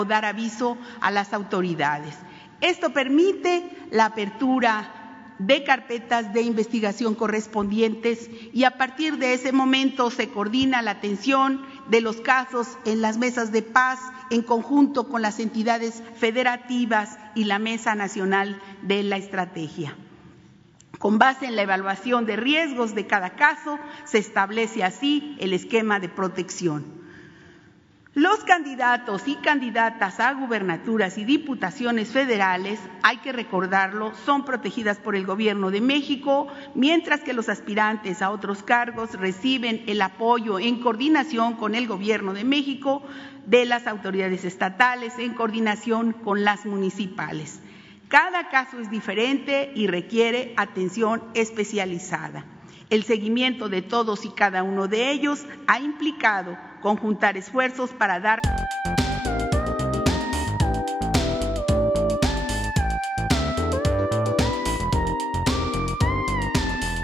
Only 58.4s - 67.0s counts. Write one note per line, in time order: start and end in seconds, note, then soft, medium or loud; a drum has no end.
58.44 58.64 F1 loud
58.44 59.28 G5 loud
58.44 kick loud
58.44 closed hi-hat loud
58.58 closed hi-hat soft
58.71 closed hi-hat medium
58.85 58.95 F1 medium
58.85 closed hi-hat medium
58.98 59.18 G1 medium
58.98 kick loud
58.98 snare loud
58.98 closed hi-hat loud
59.12 closed hi-hat soft
59.25 59.46 A1 medium
59.25 59.57 C4 medium
59.25 59.57 D#4 medium
59.25 59.57 G4 medium
59.25 59.57 A#4 medium
59.25 59.53 F5 loud
59.25 closed hi-hat medium
59.40 closed hi-hat medium
59.52 59.73 A#1 loud
59.52 60.09 D#5 loud
59.52 kick loud
59.52 closed hi-hat loud
59.66 59.87 C4 medium
59.66 59.87 D#4 medium
59.66 59.87 G4 medium
59.66 59.87 A4 medium
59.66 closed hi-hat soft
59.79 60.00 C2 medium
59.79 closed hi-hat medium
59.93 60.46 A3 medium
59.93 60.46 C4 medium
59.93 60.46 D#4 medium
59.93 60.46 G4 medium
59.93 closed hi-hat soft
60.06 60.17 F2 loud
60.06 60.62 A#5 loud
60.06 kick loud
60.06 snare loud
60.06 closed hi-hat medium
60.21 closed hi-hat soft
60.33 60.44 D2 medium
60.33 open hi-hat medium
60.47 60.57 G#1 loud
60.47 closed hi-hat medium
60.60 60.81 A1 medium
60.60 61.03 D4 medium
60.60 61.03 E4 medium
60.60 61.03 G4 medium
60.60 61.03 B4 medium
60.60 61.17 G5 loud
60.60 kick loud
60.60 closed hi-hat medium
60.74 closed hi-hat soft
60.88 closed hi-hat medium
61.01 61.16 A1 medium
61.01 closed hi-hat soft
61.14 61.35 E1 loud
61.14 61.57 D4 medium
61.14 61.57 E4 medium
61.14 61.57 G4 medium
61.14 61.57 B4 medium
61.14 61.58 E5 loud
61.14 kick loud
61.14 snare loud
61.14 closed hi-hat medium
61.41 61.61 G1 medium
61.41 closed hi-hat medium
61.56 62.25 D5 loud
61.56 closed hi-hat medium
61.68 61.89 A1 loud
61.68 62.52 D4 medium
61.68 62.52 E4 medium
61.68 62.53 G4 medium
61.68 62.53 D5 loud
61.68 kick loud
61.68 closed hi-hat loud
61.95 62.15 A1 medium
61.95 closed hi-hat medium
62.10 closed hi-hat medium
62.22 62.43 G1 loud
62.22 62.79 A5 loud
62.22 kick loud
62.22 snare loud
62.22 closed hi-hat medium
62.37 closed hi-hat soft
62.49 62.70 G#1 medium
62.49 open hi-hat medium
62.64 closed hi-hat medium
62.76 62.97 A1 loud
62.76 63.33 G5 loud
62.76 kick loud
62.76 closed hi-hat loud
62.90 closed hi-hat soft
63.04 closed hi-hat medium
63.18 63.27 A1 medium
63.18 closed hi-hat medium
63.30 63.51 D2 loud
63.30 63.72 E5 loud
63.30 kick loud
63.30 snare loud
63.30 closed hi-hat medium
63.57 63.78 E2 medium
63.57 63.89 D4 medium
63.57 63.89 E4 medium
63.57 63.89 G4 medium
63.57 63.89 A4 medium
63.57 closed hi-hat medium
63.72 64.41 D5 loud
63.72 closed hi-hat medium
63.85 64.05 G2 loud
63.85 kick loud
63.85 closed hi-hat loud
63.98 64.19 D4 medium
63.98 64.19 E4 medium
63.98 64.20 G4 medium
63.98 64.20 B4 medium
64.11 64.32 A2 medium
64.11 closed hi-hat medium
64.25 64.78 D4 medium
64.25 64.78 E4 medium
64.25 64.78 G4 medium
64.25 64.78 B4 medium
64.25 closed hi-hat soft
64.39 64.49 A2 loud
64.39 64.93 B5 loud
64.39 kick loud
64.39 snare loud
64.39 closed hi-hat medium
64.53 closed hi-hat soft
64.65 64.77 A1 loud
64.65 open hi-hat medium
64.80 64.89 E1 loud
64.80 closed hi-hat soft
64.92 65.13 F1 loud
64.92 65.35 C4 medium
64.92 65.35 D#4 medium
64.92 65.36 G4 medium
64.92 65.36 A#4 medium
64.92 65.49 A#5 loud
64.92 kick loud
64.92 closed hi-hat loud
65.07 closed hi-hat soft
65.20 closed hi-hat medium
65.34 65.44 F1 medium
65.34 closed hi-hat medium
65.46 65.67 E1 loud
65.46 65.89 C4 medium
65.46 65.89 D#4 medium
65.46 65.89 G4 medium
65.46 65.54 A4 medium
65.46 66.00 D6 loud
65.46 kick loud
65.46 snare loud
65.46 closed hi-hat medium
65.54 65.93 A#4 medium
65.74 65.94 F1 loud
65.74 closed hi-hat medium
65.88 closed hi-hat medium
66.00 66.21 G1 loud
66.00 66.85 C4 medium
66.00 66.85 D#4 medium
66.00 66.85 G4 medium
66.00 66.85 A#4 medium
66.00 66.41 C6 loud
66.00 kick loud
66.00 closed hi-hat loud
66.28 66.48 G1 loud
66.28 closed hi-hat medium
66.41 66.57 A#5 loud
66.41 closed hi-hat soft
66.55 66.75 F1 loud
66.55 67.03 A5 loud
66.55 kick loud
66.55 snare loud
66.55 closed hi-hat medium
66.69 closed hi-hat soft
66.82 67.02 E1 loud
66.82 open hi-hat medium
66.96 closed hi-hat medium